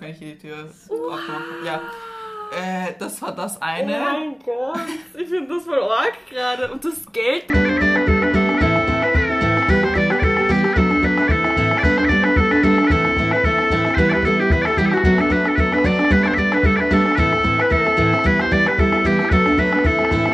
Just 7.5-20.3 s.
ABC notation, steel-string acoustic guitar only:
X:1
M:4/4
L:1/8
Q:"Swing" 1/4=224
K:Ador
V:1 name="Steel-string acoustic guitar"
[G,A,B,D] [A,B,D] [G,A,B,D] [A,B,D] [G,A,B,D] [A,B,D] [G,A,B,D] [A,B,D] | [A,,E,A,CE] [A,CE] [A,,E,A,CE] [A,CE] [E,A,CE] [A,CE] [A,,E,A,CE] [A,CE] | [E,G,B,G] [G,B,G] [E,G,B,G] [G,B,G] [E,G,B,G] [G,B,G] [E,G,B,G] [G,B,G] | [F,A,B,D] [A,B,D] [F,A,B,D] [A,B,D] [E,A,CE] [A,CE] [A,,E,A,CE] [A,CE] |
[G,A,B,D] [A,B,D] [G,A,B,D] [A,B,D] [G,A,B,D] [A,B,D] [G,A,B,D] [A,B,D] | [A,,E,A,CE] [A,CE] [A,,E,A,CE] [A,CE] [E,A,CE] [A,CE] [A,,E,A,CE] [A,CE] | [E,G,B,E] [G,B,E] [E,G,B,E] [G,B,E] [E,G,B,E] [G,B,E] [E,G,B,E] [G,B,E] | [F,A,B,D] [A,B,D] [F,A,B,D] [A,B,D] [F,A,B,D] [A,B,D] [F,A,B,D] [A,B,D] |
[G,A,B,D] [A,B,D] [G,A,B,D] [A,B,D] [G,A,B,D] [A,B,D] [G,A,B,D] [A,B,D] | [A,,E,A,CE] [A,CE] [A,,E,A,CE] [A,CE] [E,A,CE] [A,CE] [A,,E,A,CE] [A,CE] | [E,G,B,E] [G,B,E] [E,G,B,E] [G,B,E] [E,G,B,E] [G,B,E] [E,G,B,E] [G,B,E] | [F,A,B,D] [A,B,D] [F,A,B,D] [A,B,D] [E,A,CE] [A,CE] [A,,E,A,CE] [A,CE] |]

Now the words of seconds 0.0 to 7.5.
wenn ich die Tür aufgemacht habe. Ja. Äh, das war das Oh eine. mein Gott, ich finde das voll arg gerade. Und das Geld